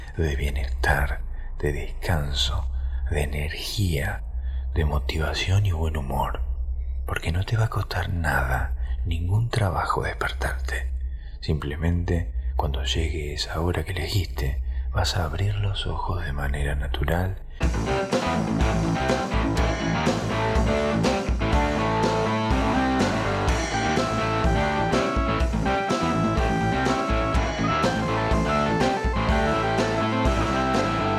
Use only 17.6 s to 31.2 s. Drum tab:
CC |--------|x-------|--------|x-------|
HH |o-o-o-o-|--o-o-o-|o-o-o-o-|--o-o-o-|
SD |--o---o-|--o---o-|--o---o-|--o---o-|
BD |o---o--o|o---o--o|o---o---|o---o--o|

CC |--------|x-------|--------|
HH |o-o-o-o-|--o-o-o-|o-o-o-o-|
SD |--o---o-|--o---o-|--o---o-|
BD |o---o--o|o---o--o|o---o---|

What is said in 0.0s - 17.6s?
de bienestar, de descanso, de energía, de motivación y buen humor. Porque no te va a costar nada, ningún trabajo despertarte. Simplemente cuando llegue esa hora que elegiste, vas a abrir los ojos de manera natural,